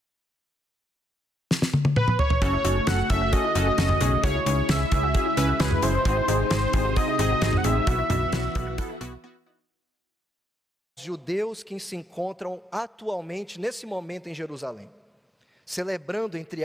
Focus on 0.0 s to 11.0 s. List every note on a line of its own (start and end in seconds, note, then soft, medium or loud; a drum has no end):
1.51 snare medium
1.62 snare medium
1.74 high tom medium
1.85 high tom medium
1.96 2.17 B4 medium
1.96 mid tom medium
2.08 mid tom medium
2.19 2.40 C#5 medium
2.19 floor tom medium
2.30 floor tom loud
2.42 2.58 F#1 loud
2.42 6.02 C#3 medium
2.42 4.22 A3 medium
2.42 2.54 C#4 medium
2.42 4.22 F#4 medium
2.42 2.54 F#4 medium
2.42 2.51 F#4 medium
2.42 2.54 A4 loud
2.42 2.89 C#5 loud
2.42 kick loud
2.42 closed hi-hat medium
2.53 2.63 E4 medium
2.64 2.80 F#1 medium
2.64 2.77 C#4 medium
2.64 2.83 D#4 medium
2.64 2.77 F#4 medium
2.64 2.77 A4 medium
2.64 closed hi-hat medium
2.87 3.03 F#1 loud
2.87 3.06 C#4 medium
2.87 2.99 C#4 medium
2.87 2.99 F#4 medium
2.87 2.99 A4 medium
2.87 3.09 F#5 loud
2.87 snare loud
2.87 closed hi-hat medium
3.10 3.34 F#1 loud
3.10 3.22 C#4 medium
3.10 3.19 E4 medium
3.10 3.22 F#4 medium
3.10 3.22 A4 medium
3.10 3.34 E5 loud
3.10 kick medium
3.10 closed hi-hat medium
3.21 3.31 F#4 medium
3.33 3.45 C#4 medium
3.33 3.45 F#4 medium
3.33 3.42 F#4 medium
3.33 3.45 A4 medium
3.33 4.23 D#5 loud
3.33 kick medium
3.33 closed hi-hat medium
3.44 3.63 E4 medium
3.55 3.71 F#1 loud
3.55 3.68 C#4 loud
3.55 3.67 F#4 medium
3.55 3.67 A4 loud
3.55 closed hi-hat medium
3.67 3.76 F#4 medium
3.78 3.94 F#1 loud
3.78 3.90 C#4 loud
3.78 3.90 F#4 medium
3.78 3.97 F#4 medium
3.78 3.90 A4 loud
3.78 snare loud
3.78 closed hi-hat medium
3.89 mid tom medium
4.01 4.17 B1 medium
4.01 4.13 C#4 medium
4.01 4.20 D#4 medium
4.01 4.13 F#4 medium
4.01 4.13 G#4 loud
4.01 closed hi-hat medium
4.24 4.39 C#2 loud
4.24 7.84 G#3 medium
4.24 4.36 C#4 medium
4.24 4.36 E4 medium
4.24 6.04 E4 medium
4.24 4.33 F#4 medium
4.24 4.36 G#4 loud
4.24 4.45 C#5 loud
4.24 kick loud
4.24 closed hi-hat medium
4.35 4.45 E4 medium
4.46 4.62 C#2 loud
4.46 4.58 C#4 medium
4.46 4.65 D#4 medium
4.46 4.58 E4 medium
4.46 4.58 G#4 medium
4.46 4.71 C#5 medium
4.46 closed hi-hat medium
4.69 4.85 C#2 loud
4.69 4.81 C#4 medium
4.69 4.88 C#4 medium
4.69 4.81 E4 medium
4.69 4.81 G#4 medium
4.69 5.62 E5 loud
4.69 snare loud
4.69 closed hi-hat medium
4.92 5.16 C#2 loud
4.92 5.04 C#4 medium
4.92 5.04 E4 medium
4.92 5.01 E4 medium
4.92 5.04 G#4 medium
4.92 kick medium
4.92 closed hi-hat medium
5.03 5.13 F#4 medium
5.14 5.27 C#4 medium
5.14 5.27 E4 medium
5.14 5.24 F#4 medium
5.14 5.27 G#4 medium
5.14 kick medium
5.14 closed hi-hat medium
5.26 5.45 E4 medium
5.37 5.53 C#2 loud
5.37 5.49 C#4 loud
5.37 5.49 E4 loud
5.37 5.49 B4 loud
5.37 closed hi-hat medium
5.49 5.58 F#4 medium
5.60 5.76 C#2 loud
5.60 5.72 C#4 loud
5.60 5.72 E4 medium
5.60 5.79 F#4 medium
5.60 5.72 G#4 loud
5.60 5.84 B4 medium
5.60 snare loud
5.60 closed hi-hat medium
5.71 mid tom medium
5.82 5.99 F#1 medium
5.82 5.95 C#4 medium
5.82 5.95 E4 medium
5.82 6.02 E4 medium
5.82 5.95 G#4 medium
5.82 6.50 C5 loud
5.82 closed hi-hat medium
6.05 6.21 G#1 loud
6.05 7.85 C3 medium
6.05 6.17 C4 medium
6.05 6.17 D#4 medium
6.05 7.85 D#4 medium
6.05 6.15 F#4 loud
6.05 6.17 G#4 loud
6.05 kick loud
6.05 closed hi-hat medium
6.17 6.26 E4 medium
6.28 6.44 G#1 loud
6.28 6.40 C4 medium
6.28 6.40 D#4 medium
6.28 6.47 D#4 medium
6.28 6.40 G#4 medium
6.28 closed hi-hat medium
6.51 6.67 G#1 loud
6.51 6.63 C4 medium
6.51 6.70 C4 medium
6.51 6.63 D#4 medium
6.51 6.63 G#4 medium
6.51 6.98 C5 medium
6.51 snare loud
6.51 closed hi-hat medium
6.73 6.97 G#1 loud
6.73 6.86 C4 medium
6.73 6.86 D#4 medium
6.73 6.83 E4 medium
6.73 6.86 G#4 medium
6.73 kick loud
6.73 closed hi-hat medium
6.85 6.94 F#4 medium
6.96 7.09 C4 medium
6.96 7.09 D#4 medium
6.96 7.06 F#4 medium
6.96 7.08 G#4 medium
6.96 7.18 D#5 loud
6.96 kick medium
6.96 closed hi-hat medium
7.08 7.27 E4 medium
7.19 7.35 G#1 loud
7.19 7.31 C4 loud
7.19 7.31 D#4 medium
7.19 7.31 G#4 loud
7.19 7.59 D#5 loud
7.19 closed hi-hat medium
7.31 7.40 F#4 medium
7.42 7.58 G#1 loud
7.42 7.54 C4 loud
7.42 7.54 D#4 medium
7.42 7.61 F#4 medium
7.42 7.54 G#4 loud
7.42 snare loud
7.42 closed hi-hat medium
7.53 mid tom medium
7.57 7.66 F#5 medium
7.64 7.80 A1 medium
7.64 7.77 C4 medium
7.64 7.77 D#4 medium
7.64 7.83 D#4 medium
7.64 7.77 G#4 medium
7.64 9.24 E5 loud
7.64 closed hi-hat medium
7.87 8.03 B1 loud
7.87 9.67 E3 medium
7.87 9.67 B3 medium
7.87 7.99 B3 medium
7.87 7.99 E4 medium
7.87 9.67 F#4 medium
7.87 7.99 F#4 loud
7.87 7.97 F#4 loud
7.87 kick loud
7.87 closed hi-hat medium
7.99 8.08 E4 medium
8.10 8.26 B1 loud
8.10 8.22 B3 medium
8.10 8.29 D#4 medium
8.10 8.22 E4 medium
8.10 8.22 F#4 medium
8.10 closed hi-hat medium
8.10 mid tom medium
8.32 8.49 B1 loud
8.32 8.45 B3 medium
8.32 8.52 C#4 medium
8.32 8.45 E4 medium
8.32 8.45 F#4 loud
8.32 snare loud
8.32 closed hi-hat medium
8.55 8.79 B1 loud
8.55 8.68 B3 medium
8.55 8.65 E4 medium
8.55 8.68 E4 medium
8.55 8.68 F#4 loud
8.55 kick loud
8.55 closed hi-hat medium
8.67 8.76 F#4 medium
8.78 8.90 B3 loud
8.78 8.90 E4 medium
8.78 8.88 F#4 medium
8.78 8.90 A4 loud
8.78 kick medium
8.78 closed hi-hat medium
8.90 9.08 E4 medium
9.01 9.17 B1 medium
9.01 9.13 B3 loud
9.01 9.13 E4 loud
9.01 9.13 F#4 loud
9.01 closed hi-hat medium
9.12 9.22 F#4 medium
9.24 9.36 B3 loud
9.24 9.36 E4 loud
9.24 9.43 F#4 medium
9.24 9.36 F#4 loud
9.46 9.58 B3 medium
9.46 9.65 D#4 medium
9.46 9.59 E4 medium
9.46 9.58 F#4 loud